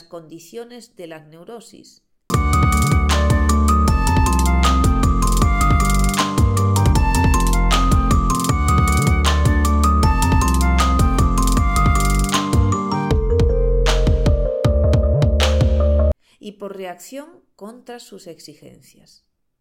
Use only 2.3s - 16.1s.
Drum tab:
HH |x-----------x-----------x--x--x--x--x-----------x-----------x-----------x-----------x-----------|x-----------x-----------x---x---x---x-----------x-----------x-----------x-----------x--x--x--x--|x-----------x-----------x--x--x--x--x--x--x--x--x-----------x-----------x-----------x-----x-----|x-----------x-----------x---x---x---x-----------x-----------x-----------x-----------x--x--x--x--|
CP |------------------------------------------------x-----------------------------------------------|------------------------------------------------x-----------------------------------------------|------------------------------------------------x-----------------------------------------------|------------------------------------------------x-----------------------------------------------|
BD |o-----------------o-----------------o-----------------------o-----------------------------------|o-----------------o-----------------------------------------o-----------o-----------------------|o-----------------o-----------------------------------------o-----------------------------o-----|o-----------------o-----------------------------------------o-----------o-----------------------|

HH |x-----------x-----------x--x--x--x--x-----------x-----------x-----------x-----------x-----------|x-----------x-----------x---x---x---x-----------x-----------x-----------x-----------x--x--x--x--|x-----------x-----------x--x--x--x--x--x--x--x--x-----------x-----------------------------------|------------------------------------------------------------------------------------------------|
CP |------------------------------------------------x-----------------------------------------------|------------------------------------------------x-----------------------------------------------|------------------------------------------------x-----------------------------------------------|------------------------------------------------x-----------------------------------------------|
BD |o-----------------o-----------------o-----------------------o-----------------------------------|o-----------------o-----------------------------------------o-----------o-----------------------|o-----------------o-----------------------------------------o-----------------------------------|o-----------------o-----------------------------------------o-----------o-----------------------|

HH |------------------------------------------------------------------------------------------------|
CP |------------------------------------------------x-----------------------------------------------|
BD |o-----------------o-----------------o-----------------------o-----------------------------------|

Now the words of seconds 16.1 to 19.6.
y por reacción contra sus exigencias.